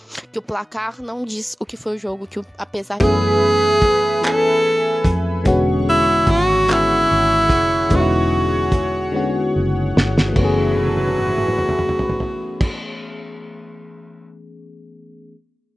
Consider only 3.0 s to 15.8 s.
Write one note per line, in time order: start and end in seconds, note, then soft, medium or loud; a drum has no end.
3.00 4.65 F#2 loud
3.00 4.21 E3 medium
3.00 5.48 A3 medium
3.00 4.23 B3 medium
3.00 3.02 C#4 medium
3.00 3.92 C#4 medium
3.00 3.03 G#4 medium
3.00 3.93 G#4 loud
3.00 4.25 G#4 loud
3.00 5.41 B4 medium
3.00 5.42 E5 medium
3.00 5.42 G#5 medium
3.00 5.41 B5 medium
3.00 kick loud
3.00 closed hi-hat medium
3.82 kick medium
3.82 closed hi-hat medium
4.21 5.13 E3 medium
4.21 5.14 B3 medium
4.21 5.15 C#4 medium
4.21 5.14 A4 medium
4.21 clap loud
4.21 closed hi-hat medium
4.25 5.13 A4 loud
4.25 5.15 G#5 medium
4.65 5.02 G#2 loud
5.04 5.48 F2 medium
5.04 kick loud
5.04 closed hi-hat medium
5.44 6.24 E1 loud
5.44 6.36 D3 loud
5.44 6.36 G#3 loud
5.44 6.37 B3 medium
5.44 6.37 C#4 loud
5.44 6.38 F#4 loud
5.44 10.32 G#4 medium
5.44 10.32 C#5 medium
5.44 10.32 F#5 medium
5.44 10.32 C#6 medium
5.44 kick loud
5.44 closed hi-hat medium
5.89 6.32 E4 loud
6.27 7.05 G#1 medium
6.27 6.74 F#4 loud
6.27 kick medium
6.27 closed hi-hat medium
6.66 7.58 D3 medium
6.66 7.59 G#3 medium
6.66 7.59 B3 medium
6.66 7.60 C#4 medium
6.66 clap loud
6.66 closed hi-hat medium
6.71 7.97 E4 loud
6.71 7.60 F#4 medium
7.11 7.51 G#1 medium
7.50 7.87 F1 loud
7.50 kick loud
7.50 closed hi-hat medium
7.89 9.51 E1 loud
7.89 8.81 D3 medium
7.89 8.81 G#3 medium
7.89 8.82 B3 medium
7.89 8.82 C#4 medium
7.89 7.99 D#4 medium
7.89 kick loud
7.89 closed hi-hat medium
7.96 9.57 F#4 loud
8.00 8.86 E4 loud
8.72 kick medium
8.72 closed hi-hat medium
9.12 10.03 D3 medium
9.12 10.04 G#3 medium
9.12 10.04 B3 medium
9.12 10.05 C#4 medium
9.16 10.06 F#4 loud
9.56 9.92 F#1 loud
9.97 10.33 G1 medium
9.97 snare loud
10.18 snare loud
10.29 12.69 E3 medium
10.33 12.73 F#3 medium
10.33 12.71 A3 medium
10.33 12.73 A3 medium
10.33 12.73 B3 medium
10.33 12.73 E4 medium
10.33 12.73 G#4 medium
10.33 12.73 B4 medium
10.33 kick loud
10.33 crash medium
10.37 12.73 F#1 loud
10.37 12.74 F#4 medium
10.41 12.75 C#4 medium
10.41 12.77 G#4 loud
10.77 high tom medium
10.87 high tom medium
10.97 high tom medium
11.08 high tom medium
11.18 mid tom medium
11.28 mid tom medium
11.38 mid tom medium
11.48 mid tom medium
11.59 mid tom medium
11.69 mid tom medium
11.79 mid tom medium
11.89 mid tom medium
11.99 floor tom medium
12.10 floor tom medium
12.20 floor tom medium
12.61 kick loud
12.61 crash medium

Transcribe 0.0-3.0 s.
que o placar não diz o que foi o jogo, que apesar